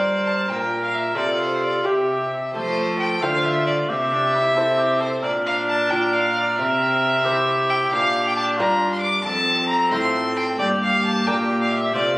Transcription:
0.00 0.46 G2 soft
0.00 0.49 G2 medium
0.00 1.12 D4 soft
0.00 0.49 A#4 medium
0.00 1.13 A#4 soft
0.00 0.50 C5 medium
0.00 0.28 D5 medium
0.27 0.50 A5 medium
0.49 1.16 A#2 medium
0.49 1.14 A#2 medium
0.49 1.17 A#4 medium
0.49 1.18 A#4 medium
0.49 0.83 G5 medium
0.84 0.95 F5 medium
0.94 1.16 E5 medium
1.15 1.84 C3 medium
1.15 1.82 C3 soft
1.15 1.82 F4 soft
1.15 1.87 F4 medium
1.15 1.84 A4 medium
1.15 1.83 C5 soft
1.15 1.39 D5 medium
1.41 1.63 C5 medium
1.63 1.85 D5 medium
1.84 2.33 C3 medium
1.84 2.30 C3 soft
1.84 2.51 G4 soft
1.84 2.31 G4 medium
1.84 2.20 G4 medium
1.84 2.52 C5 soft
1.84 2.52 E5 medium
2.54 3.24 F3 medium
2.54 3.18 F3 medium
2.54 3.18 A3 medium
2.54 3.18 A4 medium
2.54 2.96 C5 medium
2.99 3.24 G5 medium
3.22 3.86 D3 medium
3.22 3.89 D3 medium
3.22 3.91 A3 medium
3.22 3.86 A3 medium
3.22 3.90 F4 medium
3.22 3.86 F4 medium
3.22 3.86 C5 medium
3.22 3.46 F5 medium
3.44 3.66 E5 medium
3.67 3.75 D5 medium
3.89 5.20 C3 medium
3.89 5.21 C3 medium
3.89 4.14 C4 medium
3.89 4.55 G4 medium
3.89 5.02 E5 loud
4.13 4.36 D4 medium
4.35 4.57 E4 medium
4.56 5.27 C4 medium
4.56 5.20 E4 medium
4.56 4.79 A4 medium
4.56 5.20 C5 medium
4.78 5.02 G4 medium
5.00 5.23 A4 medium
5.00 5.23 C5 medium
5.22 6.54 A#2 medium
5.22 6.61 A#2 medium
5.22 6.58 D4 medium
5.22 5.89 A#4 medium
5.22 5.31 D5 medium
5.46 5.54 F5 medium
5.68 5.91 A5 medium
5.90 6.54 A#3 medium
5.90 6.54 F4 medium
5.90 7.26 A#4 medium
5.90 6.55 D5 medium
5.90 6.15 G5 medium
6.13 6.38 F5 medium
6.37 6.58 D5 medium
6.58 7.92 C3 medium
6.58 7.88 C3 medium
6.58 7.24 C4 medium
6.58 7.71 E5 loud
7.25 7.88 C4 medium
7.25 7.94 E4 medium
7.25 7.91 G4 medium
7.25 7.89 C5 medium
7.70 7.92 G5 medium
7.91 8.60 A#2 medium
7.91 8.55 A#2 medium
7.91 9.25 D4 medium
7.91 8.58 G4 medium
7.91 8.25 F5 loud
8.27 8.36 G5 medium
8.37 8.45 A5 medium
8.57 9.25 G2 medium
8.57 9.22 G2 medium
8.57 9.22 A#3 medium
8.57 9.01 F4 medium
8.57 9.22 F4 medium
8.57 9.22 D5 medium
8.57 8.92 A#5 loud
8.93 9.01 C6 medium
9.01 9.24 D6 loud
9.24 9.88 F2 medium
9.24 9.93 F2 medium
9.24 10.61 C4 medium
9.24 10.55 A4 medium
9.24 9.68 A5 loud
9.68 9.93 A#5 loud
9.91 10.59 A2 medium
9.91 10.55 A2 medium
9.91 10.55 A3 medium
9.91 10.55 F4 medium
9.91 10.56 C5 medium
9.91 10.38 C6 loud
10.37 10.58 G5 medium
10.59 11.23 G2 medium
10.59 11.28 G2 medium
10.59 11.93 A#3 medium
10.59 11.25 G4 medium
10.59 10.67 D5 loud
10.83 11.04 F5 loud
11.05 11.29 A5 loud
11.27 11.94 A#2 medium
11.27 11.91 A#2 medium
11.27 11.91 D4 medium
11.27 11.93 G4 medium
11.27 11.91 A#4 medium
11.27 11.61 G5 medium
11.61 11.72 F5 medium
11.73 11.94 E5 loud
11.94 12.17 C3 medium
11.94 12.17 A3 medium
11.94 12.17 F4 medium
11.94 12.17 C5 medium
11.94 12.16 D5 loud

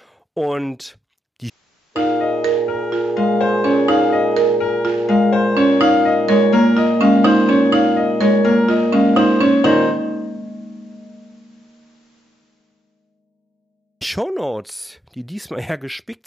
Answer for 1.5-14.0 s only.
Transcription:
1.96 9.51 A#2 medium
1.96 2.27 D#4 medium
1.96 5.52 G#4 medium
1.96 2.28 F5 medium
2.20 2.52 D#5 medium
2.44 2.76 A#4 medium
2.68 2.99 A#4 medium
2.92 3.24 F4 soft
3.17 5.07 G#3 medium
3.17 3.48 F5 medium
3.41 3.72 C5 medium
3.64 3.96 C#4 medium
3.64 3.96 C#5 medium
3.88 4.20 D#4 medium
3.88 4.20 F5 medium
4.12 4.44 D#5 medium
4.37 4.68 A#4 medium
4.60 4.92 A#4 medium
4.85 5.16 F4 medium
5.09 6.27 G#3 medium
5.09 5.40 F5 medium
5.33 5.64 C5 medium
5.57 5.88 C#4 medium
5.57 5.88 C#5 medium
5.81 6.12 D#4 medium
5.81 6.12 F5 medium
6.05 6.36 D#5 medium
6.28 6.99 G#3 medium
6.28 6.60 A#4 medium
6.28 6.60 C#5 medium
6.52 8.43 A#3 medium
6.52 6.84 A#4 medium
6.77 7.08 F4 medium
6.77 7.08 D#5 medium
7.00 8.19 G#3 medium
7.00 7.32 C#4 medium
7.00 7.32 F5 medium
7.24 7.56 D#4 medium
7.24 7.56 C5 medium
7.49 7.80 C#4 medium
7.49 7.80 C#5 medium
7.72 8.04 D#4 medium
7.72 8.04 F5 medium
7.96 8.28 D#5 medium
8.20 8.91 G#3 medium
8.20 8.52 A#4 medium
8.20 8.52 C#5 medium
8.44 11.58 A#3 medium
8.44 8.76 A#4 medium
8.69 9.00 F4 medium
8.69 9.00 D#5 medium
8.92 11.58 G#3 medium
8.92 9.24 C#4 medium
8.92 9.24 F5 medium
9.16 9.48 D#4 medium
9.16 9.48 C5 medium
9.40 9.72 C#4 medium
9.40 9.72 C#5 medium
9.64 9.87 A#2 medium
9.64 9.87 D#3 medium
9.64 9.87 D#4 medium
9.64 9.87 C5 medium

